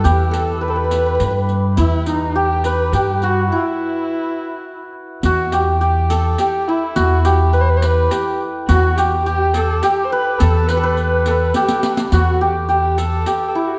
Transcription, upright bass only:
X:1
M:3/4
L:1/8
Q:1/4=104
K:none
V:1 name="Upright bass" clef=bass
E,,4 G,,2 | E,,4 G,,2 | z6 | E,,4 z2 |
E,,4 z2 | E,,4 z2 | E,,4 z2 | E,,4 z2 |]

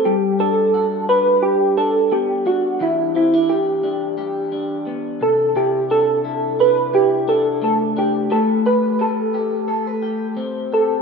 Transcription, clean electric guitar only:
X:1
M:4/4
L:1/16
Q:"Swing 16ths" 1/4=87
K:G
V:1 name="Clean electric guitar"
G,2 D2 F2 D4 D2 B,2 D2 | [E,G]2 C D G2 D2 G2 D2 B,2 C,2 | [C,E]2 D2 E2 D2 E2 D2 A,2 D2 | [A,B]2 G2 B2 G2 A B G2 C2 G2 |]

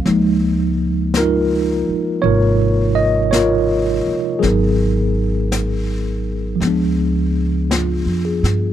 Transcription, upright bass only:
X:1
M:4/4
L:1/8
Q:"Swing" 1/4=55
K:Db
V:1 name="Upright bass" clef=bass
D,,3 z A,,,3 z | A,,,4 D,,2- (3D,, F,, =G,, |]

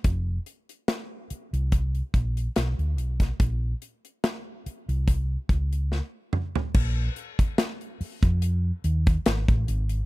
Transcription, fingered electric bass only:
X:1
M:4/4
L:1/16
Q:"Swing 16ths" 1/4=72
K:Bbdor
V:1 name="Fingered electric bass" clef=bass
F,,,2 z4 z C,,3 B,,,2 =B,,, =D,, B,,,2 | B,,,2 z4 z C,,3 D,,3 z3 | B,,,2 z4 z F,,3 E,,2 A,,, =A,,, _A,,,2 |]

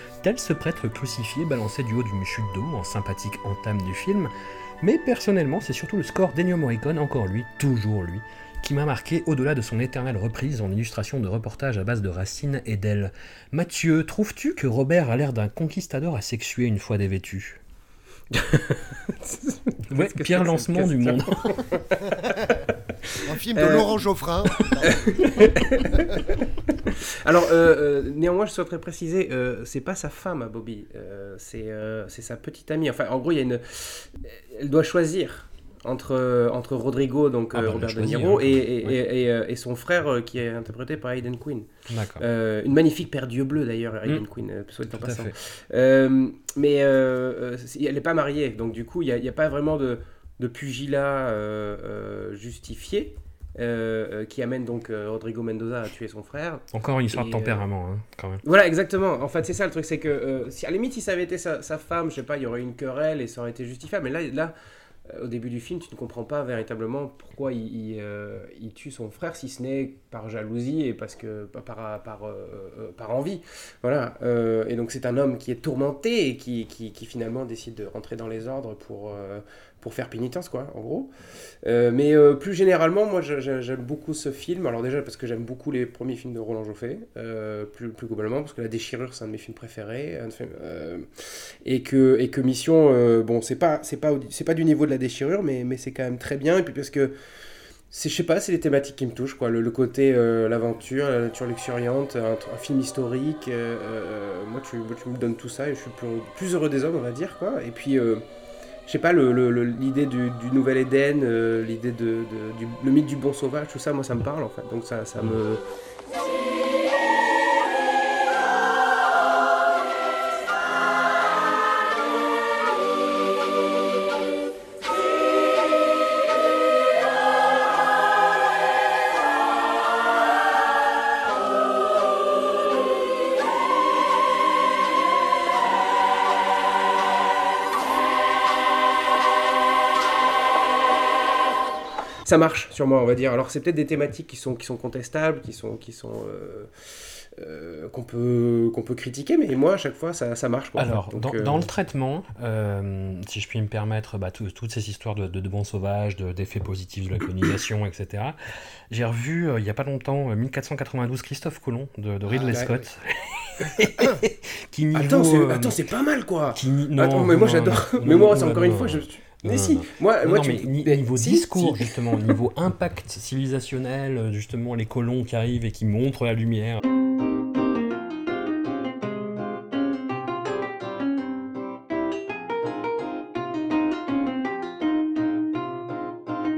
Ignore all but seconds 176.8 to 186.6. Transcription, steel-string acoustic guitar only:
X:1
M:3/4
L:1/8
Q:1/4=166
K:Cm
V:1 name="Steel-string acoustic guitar"
G,,2 [B,CEG] z [B,CEG] z | [K:Fm] F,,2 [A,CFG] z [A,CFG] z | C,2 [A,CFG] z [A,CFG] z | C,2 [G,C=EG] z [G,CEG] z |
G,,2 [G,C=EG] z [G,CEG] z | F,,2 [A,CEF] z [A,CEF] z | C,2 [A,CEF] z [A,CEF] z | F,,2 [A,CEF] z [A,CEF] z |
C,2 [A,CEF] z [A,CEF] z |]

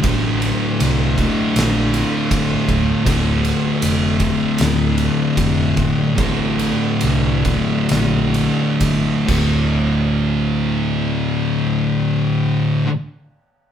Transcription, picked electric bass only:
X:1
M:4/4
L:1/8
Q:1/4=73
K:Cdor
V:1 name="Picked electric bass" clef=bass
A,,,2 C,,2 B,,,2 G,,, D,,, | D,,,2 F,,,2 D,,,2 F,,,2 | A,,,2 C,,2 B,,,2 G,,, D,,,- | D,,,8 |]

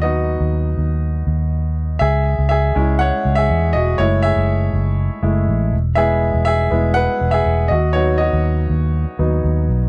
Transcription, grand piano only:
X:1
M:4/4
L:1/16
Q:1/4=121
K:C#m
V:1 name="Grand piano"
[Fd]12- [Fd]2 z2 | [Ge]4 [Ge]4 [cf]3 [Ge]3 [Fd]2 | c2 [Ge]12 z2 | [Ge]4 [Ge]4 [Bf]3 [Ge]3 [Fd]2 |
[Fc]2 [Fd]12 z2 |]
V:2 name="Grand piano"
[F,B,D]16 | z6 [G,CE]8- [G,CE]2 | [G,A,E]6 z4 [G,A,E]2 z4 | [G,B,E]6 [G,B,E]2 z8 |
[F,B,D]8- [F,B,D]2 [F,B,D]2 z4 |]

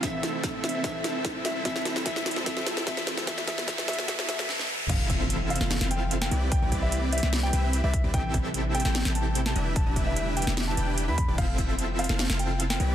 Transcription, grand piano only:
X:1
M:4/4
L:1/16
Q:1/4=148
K:Am
V:1 name="Grand piano"
e2 z4 e2 e2 z4 e2 | e2 z2 e2 z2 e2 z2 e2 z2 | e2 e2 e2 e2 e2 e2 z4 | f2 z4 f2 z2 g2 z g2 z |
g2 z e2 z e2 z g2 z2 e2 z | g2 z4 g2 z2 a2 z a2 z | a2 z e2 z g2 z a2 z2 b2 z | f2 z4 f2 z2 g2 z g2 z |]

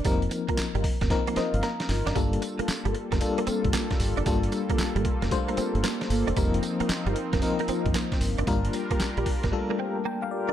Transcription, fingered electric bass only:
X:1
M:4/4
L:1/16
Q:"Swing 16ths" 1/4=114
K:Gm
V:1 name="Fingered electric bass" clef=bass
F,,,2 z3 G,,, z F,,, z3 G,,, z2 G,,, ^F,,, | G,,,2 z3 G,,, z F,,, z3 G,,, z2 G,,, ^F,,, | G,,,2 z3 G,,, z F,,, z3 G,,, z2 G,,, =E,,, | F,,,2 z3 G,,, z F,,, z3 G,,, z2 G,,, ^F,,, |
G,,,2 z3 B,,, z G,,, z8 |]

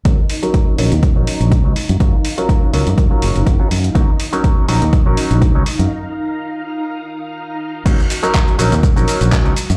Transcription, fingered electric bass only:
X:1
M:4/4
L:1/16
Q:"Swing 16ths" 1/4=123
K:Ebm
V:1 name="Fingered electric bass" clef=bass
E,, z4 z B,,, E,, z B,,, z B,,,2 D,, z G,, | G,, z4 z D,, G,, G,, z G,,, G,,, G,,, z G,, z | E,, z4 z B,,, E,, z B,,, z B,,,2 D,, z G,, | z16 |
E,, z4 z B,,, E,, z B,,, z B,,,2 D,, z G,, |]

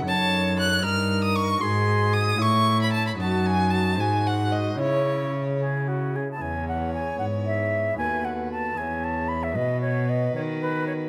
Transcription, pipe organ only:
X:1
M:6/8
L:1/8
Q:3/8=76
K:C#m
V:1 name="Pipe organ"
[DAc]3 [D^Ad]3 | [FGd]3 [Ec]3 | [DFd]3 [G,DF^B]3 | [CEG]6 |
[K:E] [B,EG]6 | [B,FA]3 [B,EG]3 | [B,FB]6 |]
V:2 name="Pipe organ" clef=bass
F,,3 =G,,3 | G,,3 A,,3 | F,,3 G,,3 | C,4- C, z |
[K:E] E,,3 G,,3 | D,,3 E,,3 | B,,3 D,3 |]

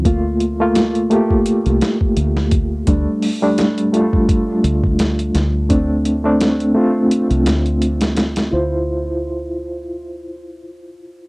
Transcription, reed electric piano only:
X:1
M:4/4
L:1/16
Q:"Swing 16ths" 1/4=85
K:Dm
V:1 name="Reed electric piano"
[A,B,F]3 [A,B,F]3 [A,B,G]8- [A,B,G]2 | [G,A,D]3 [G,A,D]3 [G,A,F]8- [G,A,F]2 | [A,CD]3 [A,CD]3 [A,CF]8- [A,CF]2 | [EFc]16 |]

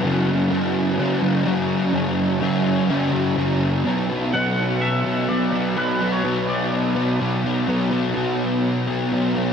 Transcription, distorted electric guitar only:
X:1
M:4/4
L:1/8
Q:1/4=126
K:F#phr
V:1 name="Distorted electric guitar" clef=bass
[F,,C,F,]2 [F,,C,F,]2 [F,,C,F,] [C,F,] [F,,C,F,]2 | [F,,C,F,]2 [F,,C,F,]2 [F,,C,F,] [C,F,] [F,,C,F,]2 | [K:Bm] [B,,F,B,] [F,B,] [B,,F,B,]3 [F,B,] [B,,F,B,] [F,B,] | [B,,F,B,] [F,B,] [B,,F,B,]3 [F,B,] [B,,F,B,] [F,B,] |
[B,,F,B,] [F,B,] [B,,F,B,]3 [F,B,] [B,,F,B,] [F,B,] |]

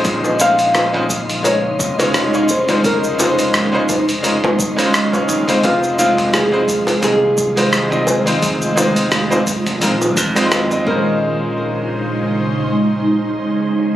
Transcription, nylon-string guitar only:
X:1
M:4/4
L:1/8
Q:"Swing 16ths" 1/4=86
K:Bbm
V:1 name="Nylon-string guitar"
z f3 d3 c | B c6 z | F F A2 A4- | A6 z B- |
B8 |]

